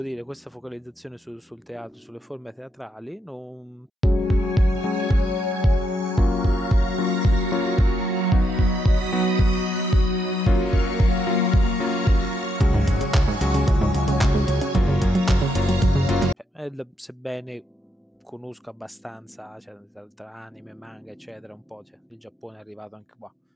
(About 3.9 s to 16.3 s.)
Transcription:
4.03 electric grand piano F#3 G#3 C#4 F#4, string machine F#3 C#5 G#5 C#6, kick
4.30 kick
4.57 kick
4.84 electric grand piano F#3 G#3 C#4 F#4
5.11 kick
5.64 kick
6.18 electric grand piano F#3 A#3 C#4 F4, string machine F5 A#5, kick
6.44 kick
6.71 kick
6.98 electric grand piano F#3 A#3 C#4 F4
7.25 kick
7.52 electric grand piano F#3 A#3 C#4 F4
7.78 kick
8.32 electric grand piano F#3 B3 D#4 F#4, string machine D#5 B5 D#6, kick
8.59 kick
8.86 kick
9.12 electric grand piano F#3 B3 D#4 F#4
9.39 kick
9.93 kick
10.46 electric grand piano F#3 A#3 C#4 F4, string machine A#3 F5 A#5 C#6, kick
10.73 kick
11.00 kick
11.27 electric grand piano F#3 A#3 C#4 F4
11.54 kick
11.80 electric grand piano F#3 A#3 C#4 F4
12.07 kick
12.61 picked electric bass C#2, synth arpeggio sound C#3, electric grand piano F#3 G#3 C#4 F#4, string machine C#5 G#5, kick, closed hi-hat
12.74 synth arpeggio sound G#2
12.87 picked electric bass G#1, kick, closed hi-hat
13.01 synth arpeggio sound C#3, closed hi-hat
13.14 picked electric bass C#2, synth arpeggio sound C#3, kick, clap, closed hi-hat
13.28 synth arpeggio sound G#2
13.41 picked electric bass C#2, electric grand piano F#3 G#3 C#4 F#4, closed hi-hat
13.54 synth arpeggio sound C#3, closed hi-hat
13.68 picked electric bass C#2, synth arpeggio sound C#3, kick, closed hi-hat
13.81 synth arpeggio sound G#2
13.94 picked electric bass C#2, closed hi-hat
14.08 picked electric bass C#2, synth arpeggio sound C#3, closed hi-hat
14.21 picked electric bass C#2, synth arpeggio sound C#3, kick, clap, closed hi-hat
14.35 synth arpeggio sound G#2
14.48 picked electric bass C#2, closed hi-hat
14.61 synth arpeggio sound C#3, closed hi-hat
14.75 picked electric bass F#1, synth arpeggio sound F#3, electric grand piano F#3 A#3 C#4 F4, string machine F5 A#5, kick, closed hi-hat
14.88 synth arpeggio sound C#3
15.02 picked electric bass F#2, kick, closed hi-hat
15.15 synth arpeggio sound F#3, closed hi-hat
15.28 picked electric bass F#1, synth arpeggio sound F#3, kick, clap, closed hi-hat
15.42 synth arpeggio sound C#3
15.55 picked electric bass F#1, electric grand piano F#3 A#3 C#4 F4, closed hi-hat
15.69 synth arpeggio sound F#3, closed hi-hat
15.82 picked electric bass F#1, synth arpeggio sound F#3, kick, closed hi-hat
15.95 synth arpeggio sound C#3
16.09 picked electric bass F#1, electric grand piano F#3 A#3 C#4 F4, closed hi-hat
16.22 picked electric bass F#1, synth arpeggio sound F#3, clap, closed hi-hat

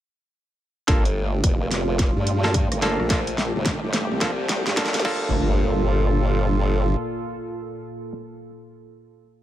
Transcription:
0.88 wobble bass G1, ambient pad A#2 A3 F4, clav A#3 D4 F4 A4, kick, snare, closed hi-hat, riser
1.05 closed hi-hat
1.44 wobble bass F1, kick, closed hi-hat
1.71 wobble bass F1, snare, closed hi-hat
1.99 kick, snare, closed hi-hat
2.16 wobble bass G2
2.27 closed hi-hat
2.44 clav A#3 D4 F4 A4, snare
2.54 kick, closed hi-hat
2.72 wobble bass G1, cross-stick, closed hi-hat
2.82 clav A#3 D4 F4 A4, snare, closed hi-hat
3.00 wobble bass A#1, cross-stick
3.10 clav A#3 D4 F4 A4, ambient pad G4, kick, snare, closed hi-hat
3.27 closed hi-hat
3.38 snare
3.56 wobble bass G1
3.65 kick, snare, closed hi-hat
3.83 wobble bass G1
3.93 snare, closed hi-hat
4.11 wobble bass C2
4.21 clav A#3 D4 F4 A4, kick, snare, closed hi-hat
4.49 snare, closed hi-hat
4.67 wobble bass G2, snare
4.77 clav A#3 D4 F4 A4, kick, snare, closed hi-hat
4.85 snare
4.94 snare, closed hi-hat
4.96 snare
4.99 snare
5.01 snare
5.03 wobble bass G1, ambient pad A#2 F4 A4, clav A#3 D4 F4 A4, kick, snare, crash, impact

